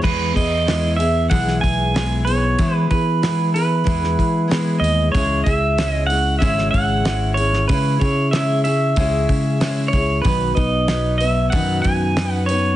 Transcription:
0.02 fingered electric bass E2, steel-string acoustic guitar E3 G#3 B3 E4 G#4, pedal steel guitar B4, kick, crash
0.34 fingered electric bass E2, steel-string acoustic guitar B3 E4 G#4, pedal steel guitar D#5, kick, open hi-hat
0.67 steel-string acoustic guitar G#3 B3 E4 G#4, snare, open hi-hat
0.96 steel-string acoustic guitar E4 G#4, pedal steel guitar E5, open hi-hat
1.02 steel-string acoustic guitar B3
1.29 fingered electric bass B1, steel-string acoustic guitar E3 G#3 B3 E4 G#4, pedal steel guitar F#5, kick, open hi-hat
1.48 snare
1.61 fingered electric bass B1, pedal steel guitar G#5, kick, open hi-hat
1.94 steel-string acoustic guitar G#3 B3 E4 G#4, snare, open hi-hat
2.25 steel-string acoustic guitar E4 G#4, pedal steel guitar C#5, open hi-hat
2.30 steel-string acoustic guitar B3
2.59 steel-string acoustic guitar E3 G#3 B3 E4 G#4, fingered electric bass E3, kick, open hi-hat
2.76 pedal steel guitar B4
2.90 fingered electric bass E3, steel-string acoustic guitar E4 G#4, pedal steel guitar B4, kick, open hi-hat
2.94 steel-string acoustic guitar B3
3.22 steel-string acoustic guitar G#3 B3 E4, snare, open hi-hat
3.26 steel-string acoustic guitar G#4
3.53 steel-string acoustic guitar B3 E4 G#4, pedal steel guitar B4, open hi-hat
3.84 fingered electric bass E2, steel-string acoustic guitar E3 G#3 B3 E4 G#4, kick, open hi-hat
4.04 snare
4.19 fingered electric bass E3, kick, open hi-hat
4.48 steel-string acoustic guitar G#3 B3 E4 G#4, snare, open hi-hat
4.80 fingered electric bass D#2, pedal steel guitar D#5
4.84 open hi-hat
5.12 fingered electric bass C#2, steel-string acoustic guitar C#3 G#3, pedal steel guitar C#5, kick, open hi-hat
5.16 steel-string acoustic guitar C#4 E4 G#4
5.44 fingered electric bass C#2, steel-string acoustic guitar E4 G#4, pedal steel guitar E5, kick, open hi-hat
5.48 steel-string acoustic guitar C#4
5.78 steel-string acoustic guitar G#3 C#4 E4 G#4, snare, open hi-hat
5.92 pedal steel guitar D#5
6.07 steel-string acoustic guitar G#4, pedal steel guitar F#5, open hi-hat
6.11 steel-string acoustic guitar C#4 E4
6.39 fingered electric bass G#1, steel-string acoustic guitar C#3 G#3 C#4 E4 G#4, pedal steel guitar E5, kick, open hi-hat
6.58 snare
6.71 fingered electric bass G#1, pedal steel guitar F#5, kick, open hi-hat
7.05 steel-string acoustic guitar G#3 C#4 E4 G#4, snare, open hi-hat
7.34 steel-string acoustic guitar G#4, pedal steel guitar C#5, open hi-hat
7.39 steel-string acoustic guitar C#4 E4
7.54 snare
7.68 fingered electric bass C#3, steel-string acoustic guitar C#3 G#3 C#4, pedal steel guitar B4, kick, open hi-hat
7.72 steel-string acoustic guitar E4 G#4
8.00 fingered electric bass C#3, steel-string acoustic guitar E4 G#4, pedal steel guitar C#5, kick, open hi-hat
8.04 steel-string acoustic guitar C#4
8.31 steel-string acoustic guitar G#3 C#4 E4, pedal steel guitar E5, snare, open hi-hat
8.36 steel-string acoustic guitar G#4
8.64 steel-string acoustic guitar E4 G#4, pedal steel guitar E5, open hi-hat
8.68 steel-string acoustic guitar C#4
8.96 fingered electric bass C#2, steel-string acoustic guitar C#3 G#3 C#4 E4 G#4, kick, open hi-hat
9.29 fingered electric bass C#3, kick, open hi-hat
9.60 steel-string acoustic guitar G#3 C#4 E4 G#4, snare, open hi-hat
9.88 pedal steel guitar C#5
9.93 fingered electric bass C#2, steel-string acoustic guitar E4 G#4, kick, open hi-hat
9.97 steel-string acoustic guitar C#4
10.22 fingered electric bass B1, steel-string acoustic guitar B2 D#3 F#3, pedal steel guitar B4, kick, open hi-hat
10.26 steel-string acoustic guitar B3 D#4 B4
10.55 fingered electric bass B1, steel-string acoustic guitar B3 D#4 B4, pedal steel guitar D#5, kick, open hi-hat
10.59 steel-string acoustic guitar F#3
10.88 steel-string acoustic guitar F#3 B3 D#4, snare, open hi-hat
10.93 steel-string acoustic guitar B4
11.18 steel-string acoustic guitar B4, pedal steel guitar E5, open hi-hat
11.23 steel-string acoustic guitar F#3 B3
11.50 fingered electric bass F#2, steel-string acoustic guitar B2 D#3, pedal steel guitar F#5, kick, open hi-hat
11.54 steel-string acoustic guitar F#3 B3 D#4 B4
11.82 fingered electric bass F#2, pedal steel guitar G#5, kick, open hi-hat
12.17 steel-string acoustic guitar F#3 B3 D#4, snare, open hi-hat
12.21 steel-string acoustic guitar B4
12.34 pedal steel guitar F#5
12.46 steel-string acoustic guitar B4, pedal steel guitar C#5, open hi-hat
12.51 steel-string acoustic guitar F#3 B3 D#4

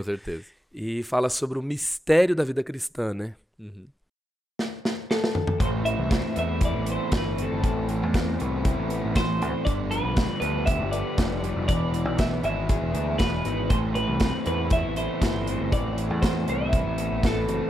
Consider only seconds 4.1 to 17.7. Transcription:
4.59 snare
4.85 snare
5.11 clean electric guitar A4, snare
5.24 snare
5.35 mid tom
5.47 mid tom
5.60 picked electric bass A1, overdriven electric guitar A2, distorted electric guitar A2 E3 A3 C4 E4, clean electric guitar C5, kick, closed hi-hat
5.83 overdriven electric guitar E3, clean electric guitar E5, closed hi-hat
5.99 picked electric bass C2
6.09 overdriven electric guitar C4, kick, snare, closed hi-hat
6.35 picked electric bass E2, distorted electric guitar A2 E3 A3 E4, overdriven electric guitar B3, clean electric guitar E5, closed hi-hat
6.61 overdriven electric guitar E4, kick, closed hi-hat
6.65 clean electric guitar D5
6.75 picked electric bass A1
6.86 overdriven electric guitar B3, closed hi-hat
6.92 clean electric guitar C5
7.12 picked electric bass G1, distorted electric guitar A2 E3 A3 E4, overdriven electric guitar E3, kick, snare, closed hi-hat
7.17 clean electric guitar B4
7.38 overdriven electric guitar C4, closed hi-hat
7.43 clean electric guitar A4
7.52 picked electric bass G1
7.62 picked electric bass A1, overdriven electric guitar A2, distorted electric guitar A2 E3 A3 E4, kick, closed hi-hat
7.88 overdriven electric guitar E3, closed hi-hat
8.03 picked electric bass E2
8.13 overdriven electric guitar C4, kick, snare, closed hi-hat
8.39 picked electric bass C2, distorted electric guitar A2 E3 A3 E4, overdriven electric guitar B3, closed hi-hat
8.64 overdriven electric guitar E4, kick, closed hi-hat
8.78 picked electric bass A1
8.90 overdriven electric guitar B3, closed hi-hat
9.04 picked electric bass A1
9.15 distorted electric guitar A2 E3 A3 E4, overdriven electric guitar E3, clean electric guitar C5, kick, snare, closed hi-hat
9.41 picked electric bass D2, overdriven electric guitar C4, closed hi-hat
9.65 picked electric bass G1, distorted electric guitar G2 D3 G3 B3 D4, overdriven electric guitar G2, clean electric guitar D5, kick, closed hi-hat
9.91 overdriven electric guitar F3, clean electric guitar B4, closed hi-hat
10.04 picked electric bass B1
10.17 overdriven electric guitar G3, kick, snare, closed hi-hat
10.40 picked electric bass D2, distorted electric guitar G2 D3 G3 B3 D4, overdriven electric guitar B3, clean electric guitar B4, closed hi-hat
10.66 overdriven electric guitar G4, clean electric guitar E5, kick, closed hi-hat
10.79 picked electric bass G1
10.91 overdriven electric guitar B3, clean electric guitar D5, closed hi-hat
11.17 picked electric bass F1, distorted electric guitar G2 D3 G3 B3 D4, overdriven electric guitar F3, kick, snare, closed hi-hat
11.42 overdriven electric guitar G3, closed hi-hat
11.55 picked electric bass F1
11.67 picked electric bass E1, overdriven electric guitar E2, distorted electric guitar E3 G#3 B3 E4, clean electric guitar D5, kick, closed hi-hat
11.94 overdriven electric guitar E3, closed hi-hat
12.05 picked electric bass B1
12.18 overdriven electric guitar B3, clean electric guitar E5, kick, snare, closed hi-hat
12.42 picked electric bass G#1, distorted electric guitar E3 G#3 B3 E4, overdriven electric guitar E4, clean electric guitar E5, closed hi-hat
12.69 overdriven electric guitar G#4, kick, closed hi-hat
12.82 picked electric bass E1
12.94 picked electric bass D2, overdriven electric guitar E4, closed hi-hat
13.18 picked electric bass E1, distorted electric guitar E3 G#3 B3 E4, overdriven electric guitar E3, clean electric guitar B4, kick, snare, closed hi-hat
13.45 picked electric bass G#1, overdriven electric guitar B3, closed hi-hat
13.68 picked electric bass A1, distorted electric guitar A2 E3 A3 C4 E4, overdriven electric guitar A2, clean electric guitar C5, kick, closed hi-hat
13.95 overdriven electric guitar E3, clean electric guitar B4, closed hi-hat
14.08 picked electric bass C2
14.20 overdriven electric guitar C4, kick, snare, closed hi-hat
14.45 picked electric bass E2, distorted electric guitar A2 E3 A3 E4, overdriven electric guitar B3, clean electric guitar B4, closed hi-hat
14.70 overdriven electric guitar E4, clean electric guitar E5, kick, closed hi-hat
14.84 picked electric bass A1
14.96 overdriven electric guitar B3, clean electric guitar C5, closed hi-hat
15.21 picked electric bass G1, distorted electric guitar A2 E3 A3 E4, overdriven electric guitar E3, kick, snare, closed hi-hat
15.46 overdriven electric guitar C4, closed hi-hat
15.60 picked electric bass G1
15.71 picked electric bass A1, overdriven electric guitar A2, distorted electric guitar A2 E3 A3 E4, clean electric guitar D5, kick, closed hi-hat
15.96 overdriven electric guitar E3, closed hi-hat
16.11 picked electric bass E2
16.21 overdriven electric guitar C4, clean electric guitar C5, kick, snare, closed hi-hat
16.46 picked electric bass C2, distorted electric guitar A2 E3 A3 E4, overdriven electric guitar B3, clean electric guitar E5, closed hi-hat
16.71 overdriven electric guitar E4, kick, closed hi-hat
16.86 picked electric bass A1
16.98 overdriven electric guitar B3, closed hi-hat
17.12 picked electric bass A1
17.23 distorted electric guitar A2 E3 A3 E4, overdriven electric guitar E3, clean electric guitar A4, kick, snare, closed hi-hat
17.48 picked electric bass F#1, overdriven electric guitar C4, closed hi-hat

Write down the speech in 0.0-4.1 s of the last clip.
Com certeza. E fala sobre o mistério da vida cristã, né? Uhum.